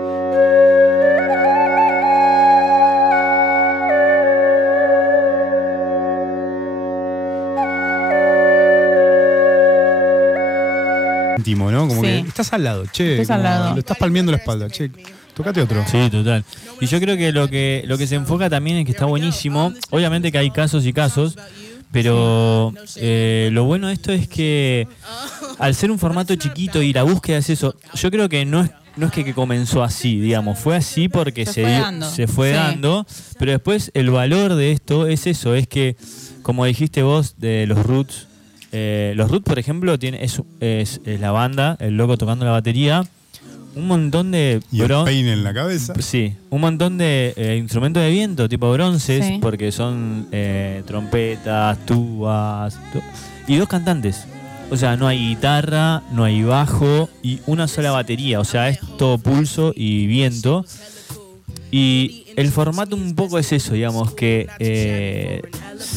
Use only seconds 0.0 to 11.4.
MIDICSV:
0, 0, Header, 1, 3, 480
1, 0, Start_track
1, 0, Tempo, 500000
1, 10913, End_track
2, 0, Start_track
2, 0, Title_t, "Native American-style wooden flute"
2, 0, Program_c, 0, 77
2, 308, Note_on_c, 0, 73, 72
2, 977, Note_on_c, 0, 74, 70
2, 992, Note_off_c, 0, 73, 0
2, 1135, Note_on_c, 0, 78, 72
2, 1149, Note_off_c, 0, 74, 0
2, 1235, Note_off_c, 0, 78, 0
2, 1241, Note_on_c, 0, 80, 57
2, 1281, Note_on_c, 0, 78, 81
2, 1296, Note_off_c, 0, 80, 0
2, 1388, Note_on_c, 0, 80, 74
2, 1402, Note_off_c, 0, 78, 0
2, 1492, Note_on_c, 0, 81, 75
2, 1507, Note_off_c, 0, 80, 0
2, 1595, Note_on_c, 0, 78, 80
2, 1609, Note_off_c, 0, 81, 0
2, 1705, Note_on_c, 0, 81, 85
2, 1719, Note_off_c, 0, 78, 0
2, 1812, Note_on_c, 0, 78, 77
2, 1826, Note_off_c, 0, 81, 0
2, 1941, Note_on_c, 0, 80, 95
2, 1956, Note_off_c, 0, 78, 0
2, 2988, Note_on_c, 0, 78, 77
2, 3002, Note_off_c, 0, 80, 0
2, 3738, Note_on_c, 0, 74, 66
2, 3752, Note_off_c, 0, 78, 0
2, 4057, Note_on_c, 0, 73, 66
2, 4072, Note_off_c, 0, 74, 0
2, 4585, Note_off_c, 0, 73, 0
2, 4585, Note_on_c, 0, 74, 66
2, 4701, Note_off_c, 0, 74, 0
2, 4701, Note_on_c, 0, 73, 66
2, 5508, Note_off_c, 0, 73, 0
2, 7264, Note_on_c, 0, 80, 48
2, 7327, Note_on_c, 0, 78, 66
2, 7342, Note_off_c, 0, 80, 0
2, 7746, Note_off_c, 0, 78, 0
2, 7746, Note_on_c, 0, 78, 73
2, 7783, Note_on_c, 0, 74, 79
2, 7793, Note_off_c, 0, 78, 0
2, 8567, Note_off_c, 0, 74, 0
2, 8567, Note_on_c, 0, 74, 71
2, 8605, Note_on_c, 0, 73, 77
2, 8614, Note_off_c, 0, 74, 0
2, 9945, Note_on_c, 0, 78, 81
2, 9959, Note_off_c, 0, 73, 0
2, 10913, Note_off_c, 0, 78, 0
2, 10913, End_track
3, 0, Start_track
3, 0, Title_t, "Harmonium"
3, 0, Program_c, 1, 20
3, 0, Note_on_c, 1, 42, 49
3, 0, Note_on_c, 1, 54, 58
3, 10913, Note_off_c, 1, 42, 0
3, 10913, Note_off_c, 1, 54, 0
3, 10913, End_track
0, 0, End_of_file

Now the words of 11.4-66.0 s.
íntimo, ¿no? Como Sí. que estás al lado, che. Estás al lado. Lo estás palmeando la espalda, che. Tocate otro. Sí, total. Y yo creo que lo que lo que se enfoca también es que está buenísimo. Obviamente que hay casos y casos, pero eh, lo bueno de esto es que al ser un formato chiquito y la búsqueda es eso, yo creo que no es no es que, que comenzó así, digamos, fue así porque Se se, fue dio- dando. se fue Sí. dando, pero después el valor de esto es eso, es que, como dijiste vos, de los Roots, eh, los Roots, por ejemplo, tiene, es, es- es la banda, el loco tocando la batería, un montón de Y peine en la cabeza. Sí, un montón de eh, instrumentos de viento, tipo bronces, Sí. porque son eh, trompetas, tubas, tu- y dos cantantes. O sea, no hay guitarra, no hay bajo y una sola batería. O sea, es todo pulso y viento. Y el formato un poco es eso, digamos, que, eh,